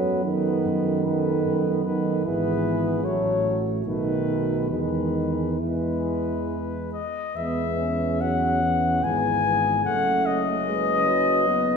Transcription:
0.00 0.56 F#2 medium
0.00 0.25 F#3 medium
0.00 0.23 B3 soft
0.00 0.24 A4 soft
0.00 0.25 B4 soft
0.25 1.82 D#3 medium
0.25 1.03 B3 soft
0.25 1.03 A4 soft
0.25 1.03 B4 soft
0.65 1.36 F#2 medium
1.04 1.83 B3 soft
1.04 1.84 A4 soft
1.04 1.84 B4 soft
1.46 2.17 F#2 medium
1.85 2.27 D#3 medium
1.85 2.24 B3 soft
1.85 2.24 A4 soft
1.85 2.24 B4 soft
2.25 3.00 G#1 medium
2.25 3.03 E3 medium
2.25 3.00 B3 medium
2.25 3.00 G#4 medium
2.25 3.07 B4 medium
3.03 3.84 A1 medium
3.03 3.56 F#3 medium
3.03 3.84 A3 medium
3.03 3.85 F#4 soft
3.03 3.71 C#5 soft
3.85 4.73 B1 soft
3.85 4.67 D#3 medium
3.85 4.69 A3 soft
3.85 4.70 F#4 soft
3.85 4.70 B4 medium
4.70 7.03 E2 soft
4.70 5.61 D#3 medium
4.70 5.42 G#3 soft
4.70 5.60 G#4 soft
4.70 5.58 B4 soft
5.59 6.92 E3 soft
5.59 6.99 G#3 soft
5.59 7.00 G#4 soft
5.59 6.90 B4 soft
6.93 7.38 D#5 medium
7.34 9.04 E2 medium
7.34 8.23 G#3 soft
7.34 7.75 B3 soft
7.34 8.17 B4 soft
7.34 8.22 E5 medium
7.78 9.03 C#4 soft
8.21 8.63 F#3 soft
8.21 9.02 G#4 soft
8.21 9.05 F#5 medium
8.62 9.85 E3 soft
9.02 9.84 G#1 soft
9.02 9.42 B3 medium
9.02 9.84 G#4 soft
9.02 9.84 G#5 medium
9.43 9.84 B3 medium
9.84 11.76 F#1 medium
9.84 10.69 A3 medium
9.84 11.47 C#4 medium
9.84 10.67 A4 soft
9.84 10.28 F#5 medium
10.26 11.76 D#5 medium
10.67 11.08 G#3 medium
10.67 11.76 B4 medium
11.07 11.48 F#3 medium
11.46 11.76 B3 medium

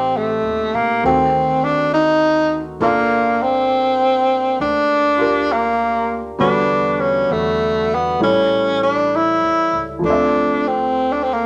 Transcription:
0.00 0.40 A1 medium
0.00 0.18 C4 medium
0.00 1.01 C4 soft
0.00 1.03 D#4 soft
0.00 1.05 G4 soft
0.00 1.03 A4 soft
0.17 0.76 A3 medium
0.43 0.71 D#2 soft
0.74 1.01 A2 medium
0.74 1.04 A#3 medium
1.03 2.77 D2 medium
1.03 2.82 D#3 soft
1.03 2.81 C4 soft
1.03 1.66 C4 medium
1.03 2.82 F#4 soft
1.03 2.80 A4 soft
1.64 1.93 D4 medium
1.94 2.63 D#4 medium
2.80 4.56 G1 medium
2.80 6.39 A#3 soft
2.80 3.44 A#3 medium
2.80 6.40 D4 soft
2.80 5.16 F4 soft
2.80 6.40 A4 medium
3.42 4.60 C4 medium
4.60 6.35 D2 medium
4.60 5.54 D4 medium
5.17 6.38 F4 soft
5.17 6.39 G4 soft
5.17 6.40 A#4 soft
5.52 6.26 A#3 medium
6.38 7.25 E2 medium
6.38 8.21 D3 soft
6.38 8.18 G3 soft
6.38 8.20 B3 soft
6.38 7.02 D4 medium
6.38 8.21 F#4 medium
7.00 7.33 C#4 medium
7.29 8.16 E2 medium
7.29 7.96 A3 medium
7.94 8.23 B3 medium
8.19 9.38 A1 medium
8.19 10.03 G3 soft
8.19 10.01 A3 soft
8.19 10.04 E4 soft
8.19 10.04 C#5 soft
8.23 8.79 C#4 medium
8.83 9.17 D4 medium
9.16 9.90 E4 medium
9.42 9.71 E2 soft
9.73 10.01 C#2 soft
9.99 11.46 F3 soft
9.99 11.46 A3 soft
10.03 11.46 D2 medium
10.03 11.46 C4 soft
10.03 10.69 D4 medium
10.10 11.46 E5 soft
10.68 11.14 C4 medium
11.12 11.25 D4 medium
11.23 11.35 C4 medium
11.33 11.46 A#3 medium

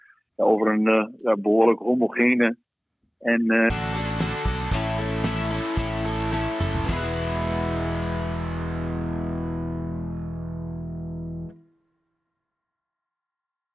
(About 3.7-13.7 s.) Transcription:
3.70 4.32 A1 medium
3.70 3.95 D3 medium
3.70 3.94 D4 medium
3.70 3.94 F#4 medium
3.70 3.93 A4 medium
3.70 open hi-hat medium
3.94 4.18 D3 medium
3.94 4.19 D4 medium
3.94 4.20 F#4 medium
3.94 4.20 A4 medium
3.94 open hi-hat soft
4.20 4.69 D3 medium
4.20 4.45 D4 medium
4.20 4.45 F#4 medium
4.20 4.44 A4 medium
4.20 snare medium
4.20 open hi-hat medium
4.45 4.67 B1 medium
4.45 4.70 D4 soft
4.45 4.70 F#4 medium
4.45 4.69 A4 medium
4.45 kick medium
4.45 open hi-hat soft
4.71 5.59 A1 medium
4.71 5.23 A2 medium
4.71 5.22 A3 medium
4.71 4.98 C#4 medium
4.71 4.98 E4 medium
4.71 4.96 A4 loud
4.71 kick medium
4.71 open hi-hat medium
4.97 5.23 C#4 soft
4.97 5.24 E4 medium
4.97 5.24 A4 medium
4.97 open hi-hat soft
5.23 5.51 A3 medium
5.23 5.51 C#4 medium
5.23 5.50 E4 medium
5.23 5.50 A4 medium
5.23 snare medium
5.23 open hi-hat medium
5.51 6.06 A2 medium
5.51 5.76 A3 medium
5.51 5.76 C#4 medium
5.51 5.77 E4 medium
5.51 5.77 A4 medium
5.51 open hi-hat soft
5.77 6.46 A1 medium
5.77 6.05 A2 medium
5.77 6.05 A3 medium
5.77 6.05 C#4 medium
5.77 6.04 E4 medium
5.77 6.04 A4 medium
5.77 kick medium
5.77 open hi-hat medium
6.05 6.61 A2 medium
6.05 6.31 A3 medium
6.05 6.31 C#4 medium
6.05 6.32 E4 medium
6.05 6.32 A4 medium
6.05 open hi-hat soft
6.32 6.87 A3 medium
6.32 6.60 C#4 medium
6.32 6.60 E4 medium
6.32 6.59 A4 medium
6.32 snare soft
6.60 6.84 F#1 medium
6.60 6.88 C#4 soft
6.60 6.87 E4 soft
6.60 6.87 A4 medium
6.60 mid tom medium
6.75 floor tom medium
6.88 11.44 E1 medium
6.88 11.47 E2 medium
6.88 11.48 B2 medium
6.88 11.49 E3 medium
6.88 11.50 G#3 medium
6.88 11.50 B3 medium
6.88 kick medium
6.88 snare medium
6.88 ride bell medium
6.92 11.55 B3 medium
6.92 11.51 E4 medium
6.99 11.61 E4 medium
6.99 11.58 F#4 medium

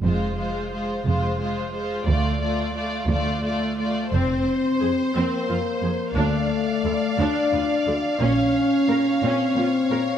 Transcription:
0.03 0.92 F1 soft
0.03 0.92 F2 soft
0.03 0.36 G#3 soft
0.03 0.36 F4 soft
0.03 0.36 C5 soft
0.37 0.71 G#3 soft
0.37 0.71 F4 soft
0.37 0.70 C5 soft
0.71 1.05 G#3 soft
0.71 1.04 F4 soft
0.71 1.05 C5 soft
1.05 1.93 F1 soft
1.05 1.94 F2 soft
1.05 1.38 G#3 soft
1.05 1.39 F4 soft
1.05 1.38 C5 soft
1.39 1.72 G#3 soft
1.39 1.73 F4 soft
1.39 1.72 C5 soft
1.73 2.07 G#3 soft
1.73 2.07 F4 soft
1.73 2.06 C5 soft
2.06 2.94 D2 medium
2.06 2.95 D2 soft
2.06 2.40 A3 soft
2.06 2.41 F4 soft
2.06 2.40 D5 soft
2.41 2.74 A3 soft
2.41 2.75 F4 soft
2.41 2.74 D5 soft
2.75 3.08 A3 soft
2.75 3.09 F4 soft
2.75 3.08 D5 soft
3.08 3.98 D2 medium
3.08 3.43 A3 soft
3.08 3.43 F4 soft
3.08 3.43 D5 soft
3.44 3.78 A3 soft
3.44 3.77 F4 soft
3.44 3.78 D5 soft
3.79 4.12 A3 soft
3.79 4.12 F4 soft
3.79 4.12 D5 soft
4.11 4.43 F1 soft
4.11 4.21 F2 soft
4.11 4.44 C4 soft
4.11 5.11 C4 medium
4.11 6.12 C5 soft
4.81 4.89 F2 soft
4.81 4.89 G#4 soft
5.14 5.23 F2 soft
5.14 6.14 A#3 soft
5.14 5.46 C4 soft
5.49 5.57 F2 soft
5.49 5.57 F4 soft
5.82 5.90 F2 soft
5.82 5.90 G#4 soft
6.15 6.47 D2 soft
6.15 6.23 D2 soft
6.15 7.20 A3 soft
6.15 6.47 D4 soft
6.15 8.21 D5 soft
6.15 10.17 F5 soft
6.84 6.93 D2 soft
6.84 6.92 A4 soft
7.19 7.27 D2 soft
7.19 8.19 D4 soft
7.19 7.51 D4 soft
7.53 7.61 D2 soft
7.53 7.61 F4 soft
7.87 7.95 D2 soft
7.87 7.95 A4 soft
8.20 8.52 A#1 soft
8.20 8.28 A#2 soft
8.20 8.52 C#4 soft
8.20 9.20 C#4 medium
8.20 10.17 C#5 soft
8.88 8.96 A#2 soft
8.88 8.97 A#4 soft
9.22 9.30 A#2 soft
9.22 10.17 C4 medium
9.22 9.55 C#4 soft
9.56 9.64 A#2 soft
9.56 9.65 F4 soft
9.90 9.98 A#2 soft
9.90 9.99 A#4 soft

